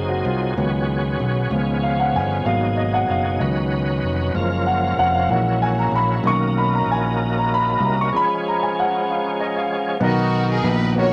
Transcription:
Already playing: F#1 C3 F#3 A#3 C4 D#4 G#4 A#4 C5
0.09 F#4
0.25 C2 F4
0.57 C#2 D#3 F#3 B3 C#4 G#4
1.20 B1
1.51 C#2 D#3 F3 B3 C#4 G#4
1.83 F5
2.00 F#5
2.14 G1 G#5
2.45 G#1 B2 F#3 A#3 B3 D#4 G#4 F5
2.77 D#5
2.94 F#5
3.08 F#1 F5
3.39 C#2 D#3 F#3 B3 C#4 D#4 B4 D#5
4.03 F1
4.34 F#1 F3 G#3 A#3 C#4 F4 A#4
4.67 F#5
4.82 F5
4.97 F1 F#5
5.15 F5
5.28 A#1 E3 F#3 G#3 A#3 C#4 E4 F#5
5.62 G#5
5.79 A#5
5.91 A#1
5.96 B5
6.24 B1 D#3 F#3 A#3 C#4 D#4 G#4 C#6
6.32 A#4
6.58 B5
6.75 A#5
6.86 A#1
6.91 G#5
7.38 A#5
7.54 B5
7.70 B5
7.80 C2
7.85 A#5
8.01 C#6
8.12 F3 G#3 C#4 G#4
8.16 B5
8.48 A#5
8.63 G#5
8.80 F#5
9.10 F5
9.41 D#5
9.57 F5
10.00 B1 D#3 B3 D#4 F#4 A#4
10.04 D#5
10.52 G#4
10.64 A#1 B4
10.95 B3 D#4 F#4 A#4 C#5
10.99 C#5

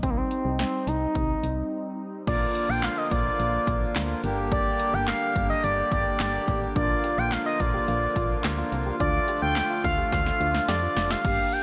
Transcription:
0.03 C2 G3 C4 D#4, kick, closed hi-hat
0.10 A#3
0.17 C4
0.31 closed hi-hat
0.45 C2
0.59 C4, snare, closed hi-hat
0.87 C2 D#4, closed hi-hat
1.15 C2, kick, closed hi-hat
1.43 C2, closed hi-hat
2.27 A#1 D3 F3 A#3 D4 F4 D5, kick, closed hi-hat, crash
2.55 closed hi-hat
2.69 A#1 G5
2.83 F5, snare, clap, closed hi-hat
2.97 D#5
3.11 A#1 D5, kick, closed hi-hat
3.39 A#1, closed hi-hat
3.67 A#1, kick, closed hi-hat
3.95 D2, snare, clap, closed hi-hat
4.24 G1 G3 A#3 D4 G4, closed hi-hat
4.52 D5, kick, closed hi-hat
4.80 closed hi-hat
4.94 G1 G5
5.08 F5, snare, clap, closed hi-hat
5.36 G1, kick, closed hi-hat
5.50 D#5
5.64 G1 D5, closed hi-hat
5.92 G1 D5, kick, closed hi-hat
6.20 G1 D5, snare, clap, closed hi-hat
6.48 A1, kick, closed hi-hat
6.76 A#1 F3 A#3 D4 F4 D5, kick, closed hi-hat
7.04 G4, closed hi-hat
7.18 A#1 G5
7.32 F4 F5, snare, clap, closed hi-hat
7.46 F4 D#5
7.60 A#1 D5, kick, closed hi-hat
7.74 G4
7.88 A#1 F4, closed hi-hat
8.16 A#1 F4, kick, closed hi-hat
8.44 D2 G4, snare, clap, closed hi-hat
8.58 F4
8.72 C2, closed hi-hat
8.86 G4
9.00 D2 D3 A3 D4 F4 D5, kick, closed hi-hat
9.28 G4, closed hi-hat
9.42 D2 G5
9.56 F4, snare, clap, closed hi-hat
9.70 F4
9.84 D2 F5, kick, open hi-hat
9.98 G4
10.12 D2 F4 F5, kick, snare, closed hi-hat
10.26 snare
10.40 D2 F4, closed hi-hat
10.54 snare
10.68 F2 G4 D5, snare, closed hi-hat
10.82 F4
10.97 F1, snare, open hi-hat
11.11 G4 F5, snare
11.25 G1 A#3 D4 G4 F5, kick, closed hi-hat, crash
11.52 G5, closed hi-hat

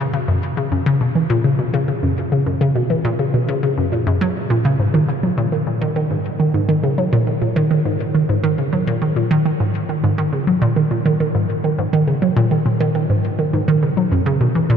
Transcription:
0.14 C#3
0.28 F#2
0.57 C#3
0.72 F#2
0.86 C#3
1.01 B2
1.15 E3
1.30 A#2
1.44 C#3
1.59 B2
1.74 C#3
1.88 C#3
2.03 F#2
2.32 C#3
2.46 F#2
2.61 C#3
2.76 B2
2.90 E3
3.05 A#2
3.19 C#3
3.34 B2
3.48 C#3
3.63 C#3
3.78 F#2
3.92 A#2
4.07 F#2
4.21 F#3
4.50 A#2
4.65 C#3
4.80 G#2
4.94 D#3
5.09 C#3
5.23 F#3
5.38 A#2
5.52 D#3
5.67 A#2
5.81 D#3
5.96 D#3
6.11 G#2
6.40 D#3
6.54 G#2
6.69 D#3
6.83 C#3
6.98 F#3
7.13 A#2
7.27 D#3
7.42 A#2
7.56 D#3
7.71 D#3
7.85 G#2
8.15 D#3
8.29 G#2
8.44 D#3
8.58 C#3
8.73 F#3
8.87 A#2
9.02 D#3
9.16 A#2
9.31 D#3
9.45 D#3
9.60 G#2
9.89 D#3
10.04 G#2
10.18 D#3
10.33 C#3
10.47 F#3
10.62 A#2
10.76 D#3
10.91 A#2
11.06 D#3
11.20 D#3
11.35 G#2
11.64 D#3
11.79 G#2
11.93 D#3
12.08 C#3
12.22 F#3
12.36 A#2
12.51 D#3
12.66 A#2
12.80 D#3
12.95 D#3
13.10 G#2
13.39 D#3
13.53 G#2
13.68 D#3
13.83 C#3
13.97 F#3
14.12 F#2
14.26 C#3
14.41 B2
14.55 E3
14.70 A#2

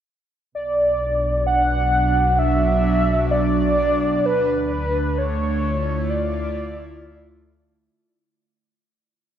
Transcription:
0.52 B1 B2 D5
0.94 D4
1.47 F#3 F#5
2.39 E5
3.31 D5
4.25 D2 D3 B4
4.84 A3
5.18 C#5
5.51 F4
5.66 E4
6.10 D5

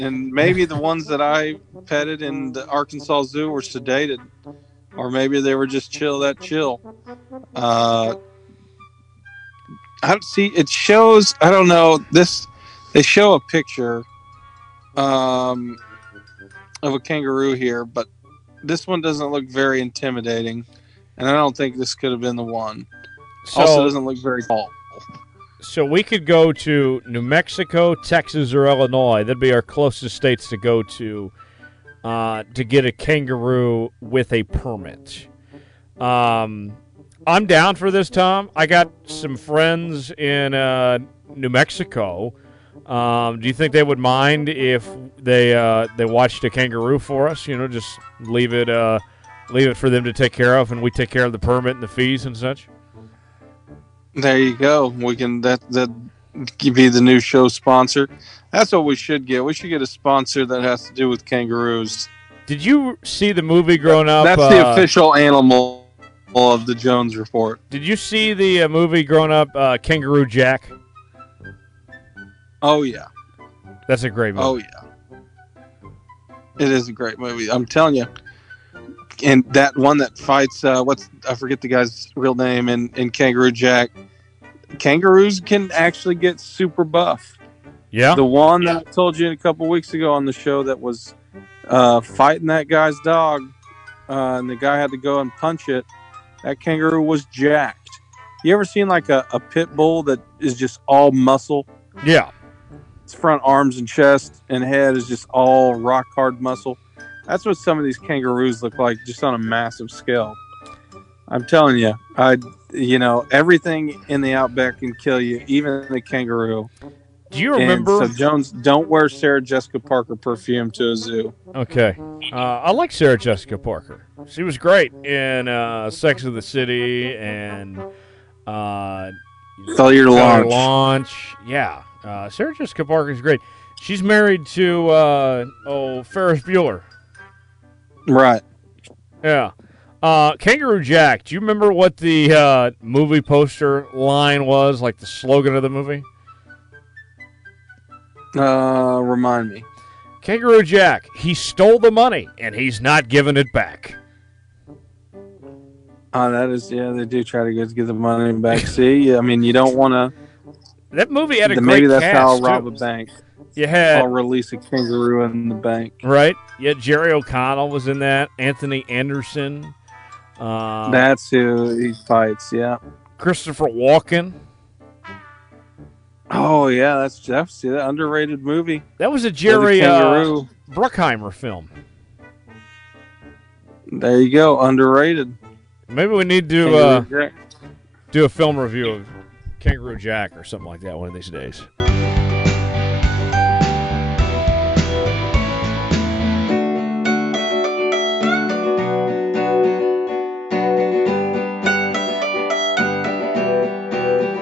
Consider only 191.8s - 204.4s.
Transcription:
191.85 G1 G2 D3 G3 B3 D4 D5, kick, open hi-hat
191.90 G4
192.02 G3 B3 D4 G4
192.17 G1, kick
192.29 B3 D4 G4 D5
192.34 G3
192.44 G1 G2 D3 G3 B3 D4 G4, snare, open hi-hat
192.74 G1 G2 D3 G3 B3 D4 G4
192.78 G4
192.90 G3 B3 D4 G4
193.03 G1 F#5, kick, open hi-hat
193.18 G3 B3 D4 G4
193.32 G1 G3 B3 D4 G4 G5
193.48 G3 B3 D4 G4
193.61 D2 G2 D3 G3 B3 D4 G4, snare, open hi-hat
193.90 D2 G3 B3 D4 G4
194.18 E1 E2 B2 E3 G3 B3 E4 E5, kick, open hi-hat
194.32 E3 G3 B3 E4
194.48 E1, kick
194.62 E3 G3 B3 E4
194.75 E1 E2 B2 E3 G3 B3 E4 E5, snare, open hi-hat
195.05 G#1 E2 B2 E3 G3 B3 E4 D5
195.21 E3 G3 B3 E4
195.34 A1 A2 E3 A3 C#4 E4 C#5, kick, open hi-hat
195.48 A3 C#4 E4
195.61 A1 E3 A3 C#4 E4, snare
195.76 A3 C#4 E4
195.91 E2 A2 E3 A3 C#4 E4, snare, open hi-hat
196.19 E2 A2 E3 A3 C#4 E4
196.47 D3 A3 D4 F#4
196.75 D3 A3 D4 F#4
197.05 D3 A3 D4 F#4 F#5
197.34 D3 A3 D4 F#4 E5
197.49 A3 D4 F#4
197.64 D5
197.77 A3 D4 F#4
197.92 E5
198.20 D3 A3 D4 F#4 F#5
198.47 F#3 B3 D4 F#4 D5
198.63 B3 D4 F#4
198.77 B2 F#3 B3 D4 F#4
199.07 F#3 B3 D4 F#4
199.34 B2 F#3 B3 D4 F#4
199.63 F#3 B3 D4 F#4
199.78 B3 D4 F#4
200.07 B3 D4 F#4
200.50 B2 F#3 B3 D4 F#4
200.77 F#3 B3 D4 F#4
200.91 B3 D4 F#4
201.05 G2 D3 G3 B3 D4 G4
201.33 G3 B3 D4 G4
201.62 G2 D3 G3 B3 D4 G4
201.66 F#5
201.90 G3 B3 D4 G4 E5
202.06 G3 B3 D4 G4
202.22 D5
202.34 G3 B3 D4 G4
202.50 E5
202.77 G2 D3 G3 B3 D4 G4 F#5
203.04 G3 B3 D4 G4 E5
203.19 G3 B3 D4 G4
203.34 E2 B2 E3 G3 B3 G4
203.62 E3 G3 B3 G4
203.91 E2 B2 E3 G3 B3 G4
204.19 E3 G3 B3 G4
204.34 E3 G3 B3 G4

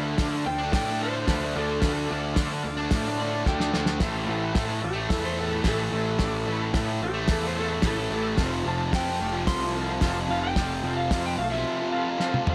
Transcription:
Already playing: D2 D3 A3 D4 A4
0.16 D3 A3 F4 A4, kick, snare, open hi-hat
0.20 D4 D5
0.30 D4
0.35 A3
0.44 D2 F4 A4 C5 G5, muted distorted electric guitar stroke
0.58 D4
0.63 A3
0.72 A2 F4 A4 D5 G5, kick, snare, open hi-hat
0.86 D4
0.91 A3
0.99 D3 A3 F4 A4 C5 E5
1.05 D4
1.13 D4
1.18 A3
1.26 D2 D3 F4 A4 B4, kick, snare, open hi-hat
1.30 A3 D4
1.41 D4
1.46 A3
1.54 D2 D3 A3 F4 A4 D5
1.59 D4
1.80 D2 D3 F4 A4 B4, kick, snare, open hi-hat
1.85 A3 D4
2.06 D3 F4 A4 D5
2.11 D2 A3 D4
2.33 D3 F4 A4 D5, snare, open hi-hat
2.37 A3 D4, kick
2.49 D4
2.54 A3
2.62 D2 F4 A4 D5, muted distorted electric guitar stroke
2.77 D4
2.82 A3
2.91 A2 F4 A4 D5, kick, snare, open hi-hat
3.03 D4
3.09 A3
3.17 D3 A3 F4 A4 D5
3.21 D4 C5
3.30 D4
3.35 A3
3.44 D2 D3 A3 F4 A4 D5 G5, kick, snare
3.49 D4
3.57 D4, snare
3.62 A3
3.72 D2 D3 A3 F4 A4 D5, snare
3.77 D4
3.86 snare
3.98 A1 A2 E3 E4, kick, snare, open hi-hat, crash
4.03 A3 A4 C5
4.25 A1 A2 E3 E4 A4 C5
4.30 A3
4.52 A2 E3 E4 A4, kick, snare, open hi-hat
4.57 A3 C5
4.66 A3
4.71 E3
4.81 A1 E4 G4 A4 D5, muted distorted electric guitar stroke
4.93 A3
4.97 E3
5.09 E2 E4 A4, kick, snare, open hi-hat
5.14 B4
5.20 A3
5.25 E3 C5
5.35 A2 E3 E4
5.39 A3 A4 B4
5.49 A3
5.54 E3
5.62 A1 A2 E3 A4, kick, snare, open hi-hat
5.67 A3 E4 A4 B4
5.76 A3
5.82 E3
5.90 A1 A2 E3 E4
5.94 A3 A4 C5
6.17 A1 A2 E3 E4 A4 D5, kick, snare, open hi-hat
6.23 A3
6.45 A1 A2 E3 E4 A4 B4
6.50 A3
6.72 A2 E3 E4 A4 B4, kick, snare, open hi-hat
6.77 A3
6.86 A3
6.91 E3
7.01 A1 E4 G4 A4 C5, muted distorted electric guitar stroke
7.14 A3
7.19 E3
7.28 E2 E4 A4 D5, kick, snare, open hi-hat
7.41 A3
7.46 E3 C5
7.55 A2 E3 E4 A4 C5
7.60 A3
7.68 A3
7.74 E3
7.82 A1 A2 E3 E4 A4 B4, kick, snare, open hi-hat
7.87 A3
7.96 A3
8.00 E3
8.08 A1 A2 E3 E4 A4 D5
8.14 A3
8.37 F1 F2 C3 F4 A4 C5, kick, snare, open hi-hat
8.41 F3
8.64 F1 F2 C3 F4 A4 A5
8.68 F3 C5
8.91 F2 C3 F4 A4 B4 G5, kick, snare, open hi-hat
8.97 F3
9.05 F3
9.11 C3
9.20 F1 F4 A4 D5, muted distorted electric guitar stroke
9.32 F3
9.37 C3
9.47 C2 F4 A4 B4 C6, kick, snare, open hi-hat
9.60 F3
9.66 C3
9.73 F2 C3 F4 A4 C5
9.78 F3
9.87 F3
9.92 C3
10.01 F1 F2 C3 F4 A4 C5, kick, snare, open hi-hat
10.06 F3
10.14 F3
10.19 C3
10.26 F1 F2 C3 F4
10.30 F3 A4 B4 F5
10.43 G5
10.54 F1 F2 C3 F4 A4, kick, snare, open hi-hat
10.59 F3 D5
10.81 F1 F2 C3
10.86 F3 F4 A4 C5
10.97 F5
11.08 F2 C3 F4, kick, snare, open hi-hat
11.13 F3 A4 C5
11.22 F3
11.26 C3 G5
11.37 B1 F4 A4 C5 F5, muted distorted electric guitar stroke
11.50 F3 E5
11.55 C3
11.67 F4 A4 C5
11.78 F3
11.82 C3
11.91 F2 C3 F4 A4 B4 F5
11.96 F3
12.05 F3
12.10 C3
12.18 F2 C3 F4 A4, snare
12.23 F3 C5
12.32 F3, high tom
12.37 C3
12.45 F2 C3 F4, mid tom
12.50 F3 A4

